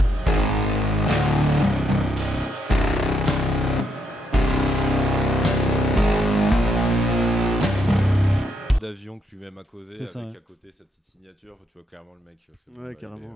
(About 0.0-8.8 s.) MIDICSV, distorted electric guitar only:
0, 0, Header, 1, 3, 480
1, 0, Start_track
1, 0, Time_signature, 4, 2, 24, 8
1, 0, Key_signature, -3, "minor"
1, 0, Tempo, 1086957
1, 3880, End_track
2, 0, Start_track
2, 0, Title_t, "Distorted electric guitar"
2, 0, Program_c, 0, 30
2, 118, Note_on_c, 0, 44, 96
2, 120, Note_on_c, 0, 51, 106
2, 123, Note_on_c, 0, 56, 104
2, 471, Note_off_c, 0, 44, 0
2, 472, Note_off_c, 0, 51, 0
2, 474, Note_off_c, 0, 56, 0
2, 475, Note_on_c, 0, 38, 89
2, 477, Note_on_c, 0, 45, 92
2, 480, Note_on_c, 0, 50, 106
2, 710, Note_off_c, 0, 38, 0
2, 711, Note_off_c, 0, 45, 0
2, 712, Note_off_c, 0, 50, 0
2, 715, Note_on_c, 0, 36, 61
2, 716, Note_on_c, 0, 43, 65
2, 832, Note_off_c, 0, 36, 0
2, 834, Note_off_c, 0, 43, 0
2, 837, Note_on_c, 0, 36, 68
2, 839, Note_on_c, 0, 43, 68
2, 1030, Note_off_c, 0, 36, 0
2, 1031, Note_off_c, 0, 43, 0
2, 1193, Note_on_c, 0, 36, 99
2, 1196, Note_on_c, 0, 43, 91
2, 1197, Note_on_c, 0, 48, 99
2, 1669, Note_off_c, 0, 36, 0
2, 1670, Note_off_c, 0, 43, 0
2, 1670, Note_off_c, 0, 48, 0
2, 1914, Note_on_c, 0, 36, 90
2, 1917, Note_on_c, 0, 43, 100
2, 1918, Note_on_c, 0, 48, 102
2, 2630, Note_off_c, 0, 36, 0
2, 2631, Note_off_c, 0, 43, 0
2, 2632, Note_off_c, 0, 48, 0
2, 2632, Note_on_c, 0, 44, 94
2, 2634, Note_on_c, 0, 51, 83
2, 2637, Note_on_c, 0, 56, 92
2, 2876, Note_off_c, 0, 44, 0
2, 2876, Note_on_c, 0, 46, 93
2, 2879, Note_off_c, 0, 51, 0
2, 2879, Note_on_c, 0, 53, 97
2, 2880, Note_off_c, 0, 56, 0
2, 2880, Note_on_c, 0, 58, 99
2, 3351, Note_off_c, 0, 46, 0
2, 3353, Note_off_c, 0, 53, 0
2, 3354, Note_off_c, 0, 58, 0
2, 3362, Note_on_c, 0, 36, 57
2, 3363, Note_on_c, 0, 43, 68
2, 3476, Note_off_c, 0, 36, 0
2, 3480, Note_off_c, 0, 43, 0
2, 3481, Note_on_c, 0, 36, 52
2, 3485, Note_on_c, 0, 43, 61
2, 3674, Note_off_c, 0, 36, 0
2, 3676, Note_off_c, 0, 43, 0
2, 3880, End_track
3, 0, Start_track
3, 0, Title_t, "Muted distorted electric guitar strokes"
3, 1675, Note_on_c, 9, 29, 65
3, 1720, Note_off_c, 9, 29, 0
3, 3880, End_track
0, 0, End_of_file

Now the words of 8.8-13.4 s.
d'avion que lui-même a causé C'est avec ça, ouais. à côté sa petite signature. Tu vois clairement le mec. euh, c'est Ouais, carrément.